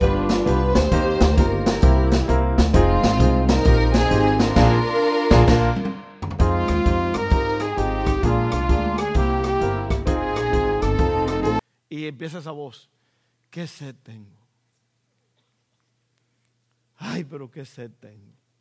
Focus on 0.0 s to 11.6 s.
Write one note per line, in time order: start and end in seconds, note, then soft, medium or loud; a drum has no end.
0.00 0.40 G1 medium
0.00 0.71 G2 medium
0.00 0.31 B3 medium
0.00 0.71 D4 medium
0.00 0.31 D4 medium
0.00 0.71 F4 medium
0.00 0.31 F4 medium
0.00 0.31 G4 medium
0.00 0.30 B4 loud
0.00 kick loud
0.00 closed hi-hat medium
0.29 snare loud
0.29 closed hi-hat medium
0.46 0.71 C2 loud
0.46 0.76 B3 medium
0.46 0.77 D4 medium
0.46 0.77 F4 medium
0.46 0.78 G4 medium
0.46 0.73 B4 loud
0.46 closed hi-hat medium
0.75 0.90 D2 medium
0.75 1.63 G4 medium
0.75 1.37 C5 loud
0.75 snare loud
0.75 closed hi-hat medium
0.92 1.17 D#2 loud
0.92 1.63 D#3 medium
0.92 1.22 A#3 medium
0.92 1.23 C4 medium
0.92 1.23 D#4 medium
0.92 1.23 G4 loud
0.92 kick loud
0.92 closed hi-hat medium
1.20 1.39 D2 loud
1.20 snare loud
1.20 closed hi-hat medium
1.37 1.76 G1 medium
1.37 1.68 A#3 medium
1.37 1.68 C4 medium
1.37 1.69 D#4 medium
1.37 1.69 F4 medium
1.37 1.66 A#4 medium
1.37 kick medium
1.37 closed hi-hat medium
1.66 2.54 E4 medium
1.66 2.54 G4 medium
1.66 2.09 A#4 medium
1.66 snare loud
1.66 closed hi-hat medium
1.82 2.22 C2 loud
1.82 2.54 C3 medium
1.82 2.13 A#3 medium
1.82 2.13 C4 medium
1.82 2.14 E4 medium
1.82 2.14 G4 medium
1.82 kick loud
1.82 closed hi-hat medium
2.11 snare loud
2.11 closed hi-hat medium
2.28 2.53 C2 loud
2.28 2.59 A#3 medium
2.28 2.59 C4 medium
2.28 2.60 E4 medium
2.28 2.60 A#4 medium
2.28 closed hi-hat medium
2.58 2.72 D2 loud
2.58 snare loud
2.58 closed hi-hat medium
2.74 2.99 F1 loud
2.74 3.62 G#3 medium
2.74 3.04 C4 loud
2.74 3.62 C4 medium
2.74 3.05 D#4 medium
2.74 3.45 F4 loud
2.74 3.05 F4 medium
2.74 3.06 G#4 loud
2.74 kick loud
2.74 closed hi-hat loud
3.03 3.20 G#1 medium
3.03 snare loud
3.03 closed hi-hat medium
3.20 3.59 C2 medium
3.20 3.50 C4 medium
3.20 3.50 D#4 medium
3.20 3.51 F4 medium
3.20 3.51 G#4 medium
3.20 kick medium
3.20 closed hi-hat medium
3.48 3.94 D#4 medium
3.48 3.92 A#4 loud
3.48 snare loud
3.48 closed hi-hat medium
3.65 4.04 A#1 loud
3.65 3.96 C4 medium
3.65 3.97 D#4 medium
3.65 3.97 F4 medium
3.65 3.97 G4 medium
3.65 kick loud
3.65 closed hi-hat medium
3.94 4.53 C4 medium
3.94 4.53 D#4 medium
3.94 4.37 G#4 loud
3.94 snare loud
3.94 closed hi-hat medium
4.11 4.50 G#1 loud
4.11 4.41 C4 medium
4.11 4.42 D#4 medium
4.11 4.42 F4 medium
4.11 4.42 G4 medium
4.11 closed hi-hat medium
4.39 5.91 D4 medium
4.39 5.91 F4 medium
4.39 5.95 A#4 loud
4.39 snare loud
4.39 closed hi-hat medium
4.56 4.76 A#1 loud
4.56 4.77 A#2 loud
4.56 4.76 A#3 loud
4.56 4.77 D4 loud
4.56 4.77 F4 loud
4.56 4.77 G#4 loud
4.56 kick loud
4.56 snare loud
4.56 crash medium
5.31 5.43 A#1 loud
5.31 5.42 A#3 loud
5.31 5.43 D4 loud
5.31 5.43 F4 loud
5.31 5.44 G#4 loud
5.31 kick loud
5.31 snare loud
5.47 5.68 A#1 medium
5.47 5.68 A#3 loud
5.47 5.68 D4 loud
5.47 5.69 F4 loud
5.47 5.69 A#4 loud
5.47 kick loud
5.47 snare loud
5.47 crash medium
5.76 high tom medium
5.85 high tom medium
6.22 floor tom loud
6.31 floor tom medium
6.39 6.65 F2 medium
6.39 7.29 G#3 medium
6.39 6.70 C4 medium
6.39 7.28 C4 medium
6.39 6.70 D#4 medium
6.39 6.70 F4 medium
6.39 7.19 F4 medium
6.39 7.11 F4 medium
6.39 6.71 G#4 medium
6.39 kick medium
6.39 closed hi-hat medium
6.68 6.83 D#2 medium
6.68 cross-stick loud
6.68 closed hi-hat medium
6.85 7.10 F2 medium
6.85 7.16 C4 medium
6.85 7.16 D#4 medium
6.85 7.16 F4 medium
6.85 7.17 G4 medium
6.85 kick medium
6.85 closed hi-hat medium
7.14 7.29 G2 medium
7.14 7.77 D#4 medium
7.14 7.61 A#4 medium
7.14 7.63 A#4 loud
7.14 cross-stick loud
7.14 closed hi-hat medium
7.30 7.71 G#2 medium
7.30 7.62 C4 medium
7.30 7.62 D#4 medium
7.30 7.63 F4 medium
7.30 7.63 G4 medium
7.30 kick loud
7.30 closed hi-hat medium
7.59 7.78 G#4 medium
7.59 7.80 G#4 medium
7.59 cross-stick medium
7.59 closed hi-hat medium
7.76 8.16 G#1 medium
7.76 8.08 C4 medium
7.76 8.20 C4 medium
7.76 8.08 D#4 medium
7.76 8.21 D#4 medium
7.76 8.09 F4 medium
7.76 8.23 G4 medium
7.76 8.26 G4 medium
7.76 8.09 G#4 medium
7.76 closed hi-hat medium
8.06 kick medium
8.06 cross-stick loud
8.06 closed hi-hat medium
8.23 8.48 A#1 medium
8.23 8.95 A#2 medium
8.23 9.12 G#3 medium
8.23 8.54 A#3 medium
8.23 8.54 D4 medium
8.23 9.12 D4 medium
8.23 8.99 F4 medium
8.23 9.01 F4 medium
8.23 8.55 F4 medium
8.23 8.55 G#4 medium
8.23 kick medium
8.23 closed hi-hat medium
8.52 8.67 C2 medium
8.52 cross-stick loud
8.52 closed hi-hat medium
8.68 9.08 D2 medium
8.68 8.99 A#3 medium
8.68 9.00 D4 medium
8.68 9.00 F4 medium
8.68 9.00 G#4 medium
8.68 kick medium
8.68 closed hi-hat medium
8.98 9.15 G#4 medium
8.98 9.16 G#4 medium
8.98 cross-stick loud
8.98 closed hi-hat medium
9.14 9.54 C2 medium
9.14 9.87 C3 medium
9.14 9.46 A#3 medium
9.14 9.42 A#3 medium
9.14 9.46 C4 medium
9.14 9.42 E4 medium
9.14 9.46 E4 medium
9.14 9.43 G4 medium
9.14 9.47 G4 medium
9.14 9.44 G4 medium
9.14 kick medium
9.14 closed hi-hat medium
9.43 10.03 A#3 medium
9.43 10.03 E4 medium
9.43 9.87 G4 medium
9.43 9.88 G4 medium
9.43 cross-stick medium
9.43 closed hi-hat medium
9.61 10.07 G1 medium
9.61 9.92 A#3 medium
9.61 9.92 C4 medium
9.61 9.92 E4 medium
9.61 9.93 A#4 medium
9.61 closed hi-hat medium
9.90 kick medium
9.90 cross-stick loud
9.90 closed hi-hat medium
10.06 10.36 F1 medium
10.06 10.37 C4 medium
10.06 10.80 C4 medium
10.06 10.38 D#4 medium
10.06 10.80 D#4 medium
10.06 10.38 F4 medium
10.06 10.38 G#4 loud
10.06 10.83 G#4 medium
10.06 10.79 G#4 medium
10.06 kick medium
10.06 closed hi-hat medium
10.36 10.51 A#1 medium
10.36 cross-stick medium
10.36 closed hi-hat medium
10.51 10.78 G#1 medium
10.51 10.83 C4 medium
10.51 10.83 D#4 medium
10.51 10.83 F4 medium
10.51 10.84 G#4 medium
10.51 kick medium
10.51 closed hi-hat medium
10.81 10.97 G1 medium
10.81 11.59 C4 medium
10.81 11.59 D#4 medium
10.81 11.26 A4 medium
10.81 11.41 A4 medium
10.81 cross-stick loud
10.81 closed hi-hat medium
10.98 11.45 F1 medium
10.98 11.29 C4 medium
10.98 11.30 D#4 medium
10.98 11.30 F4 medium
10.98 11.30 A4 medium
10.98 kick loud
10.98 closed hi-hat medium
11.27 11.42 A4 medium
11.27 cross-stick medium
11.27 closed hi-hat medium
11.43 11.59 A1 medium
11.43 11.59 C4 medium
11.43 11.59 D#4 medium
11.43 11.59 F4 medium
11.43 11.59 A4 medium
11.43 closed hi-hat medium